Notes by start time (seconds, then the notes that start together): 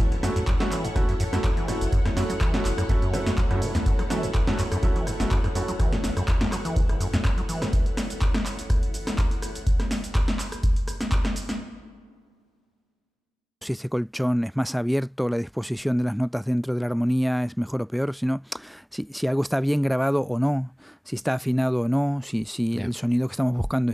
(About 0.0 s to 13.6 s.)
Already playing: E4 A4 C#5 F#5
0.12 F#1, closed hi-hat
0.23 F#2 A3 C#4 E4 F#4, cross-stick, snare, open hi-hat, shaker
0.36 F#2, closed hi-hat, shaker
0.47 F#2, kick, clap, closed hi-hat, shaker
0.60 F#3 A3 C#4 E4 F#4, cross-stick, snare, closed hi-hat
0.71 E3, clap, open hi-hat, shaker
0.85 F#2, closed hi-hat, shaker
0.96 F#1 A3 C#4 E4 F#4, kick, cross-stick, closed hi-hat, shaker
1.09 F#2, closed hi-hat
1.20 F#2, open hi-hat, shaker
1.33 F#2 A3 C#4 E4 F#4, cross-stick, snare, closed hi-hat, shaker
1.44 F#3, kick, clap, closed hi-hat, shaker
1.57 E3, closed hi-hat
1.68 F#2 A3 C#4 E4 F#4, cross-stick, open hi-hat, shaker
1.81 F#1, closed hi-hat, shaker
1.92 F#2, kick, closed hi-hat, shaker
2.05 F#2, cross-stick, snare, closed hi-hat
2.17 F#2 A3 C#4 E4 F#4, snare, open hi-hat, shaker
2.30 F#3, closed hi-hat, shaker
2.41 E3, kick, cross-stick, clap, closed hi-hat, shaker
2.54 F#2 A3 C#4 E4 F#4, snare, closed hi-hat
2.65 F#1, clap, open hi-hat, shaker
2.78 F#2, cross-stick, closed hi-hat, shaker
2.89 F#2 A3 C#4 E4 F#4, kick, closed hi-hat, shaker
3.02 F#2, closed hi-hat
3.13 F#3 A3 C#4 E4 F#4, cross-stick, open hi-hat, shaker
3.26 F#2, snare, closed hi-hat, shaker
3.38 F#3, kick, clap, closed hi-hat, shaker
3.51 F#2 A3 C#4 E4 F#4, cross-stick, closed hi-hat
3.62 B2, open hi-hat, shaker
3.75 E2, snare, closed hi-hat, shaker
3.86 F#2, kick, closed hi-hat, shaker
3.99 F#3, cross-stick, closed hi-hat
4.10 E3 A3 C#4 E4 F#4, snare, open hi-hat, shaker
4.23 F#2, closed hi-hat, shaker
4.34 F#1, kick, cross-stick, clap, closed hi-hat, shaker
4.47 F#2 A3 C#4 E4 F#4, snare, closed hi-hat
4.59 F#2, clap, open hi-hat, shaker
4.72 F#2, cross-stick, closed hi-hat, shaker
4.83 F#3 A3 C#4 E4 F#4, kick, closed hi-hat, shaker
4.96 E3, closed hi-hat
5.07 F#2, cross-stick, open hi-hat, shaker
5.20 F#1 A3 C#4 E4 F#4, snare, closed hi-hat, shaker
5.31 F#2, kick, clap, closed hi-hat, shaker
5.44 F#2, cross-stick, closed hi-hat
5.55 F#2 A3 C#4 E4 F#4, open hi-hat, shaker
5.68 F#3, closed hi-hat, shaker
5.79 E3, kick, cross-stick, closed hi-hat, shaker
5.93 F#2, snare, closed hi-hat
6.04 F#1, snare, open hi-hat, shaker
6.17 F#2, cross-stick, closed hi-hat, shaker
6.28 F#2, kick, clap, closed hi-hat, shaker
6.41 F#2, snare, closed hi-hat
6.52 F#3, cross-stick, clap, open hi-hat, shaker
6.65 E3, closed hi-hat, shaker
6.76 F#2, kick, closed hi-hat, shaker
6.89 F#1, cross-stick, closed hi-hat
7.00 F#2, open hi-hat, shaker
7.13 F#2, snare, closed hi-hat, shaker
7.25 F#2, kick, cross-stick, clap, closed hi-hat, shaker
7.38 F#3, closed hi-hat
7.49 E3, open hi-hat, shaker
7.62 F#2, cross-stick, snare, closed hi-hat, shaker
7.73 kick, closed hi-hat, shaker
7.86 closed hi-hat
7.97 cross-stick, snare, open hi-hat, shaker
8.10 closed hi-hat, shaker
8.21 kick, clap, closed hi-hat, shaker
8.34 cross-stick, snare, closed hi-hat
8.46 clap, open hi-hat, shaker
8.59 closed hi-hat, shaker
8.70 kick, cross-stick, closed hi-hat, shaker
8.83 closed hi-hat
8.94 open hi-hat, shaker
9.07 cross-stick, snare, closed hi-hat, shaker
9.18 kick, clap, closed hi-hat, shaker
9.31 closed hi-hat
9.42 cross-stick, open hi-hat, shaker
9.55 closed hi-hat, shaker
9.67 kick, closed hi-hat, shaker
9.80 cross-stick, snare, closed hi-hat
9.91 snare, open hi-hat, shaker
10.04 closed hi-hat, shaker
10.15 kick, cross-stick, clap, closed hi-hat, shaker
10.28 snare, closed hi-hat
10.39 clap, open hi-hat, shaker
10.52 cross-stick, closed hi-hat, shaker
10.63 kick, closed hi-hat, shaker
10.76 closed hi-hat
10.88 cross-stick, open hi-hat, shaker
11.01 snare, closed hi-hat, shaker
11.12 kick, clap, closed hi-hat, shaker
11.25 cross-stick, snare, closed hi-hat
11.36 open hi-hat, shaker
11.49 snare, closed hi-hat, shaker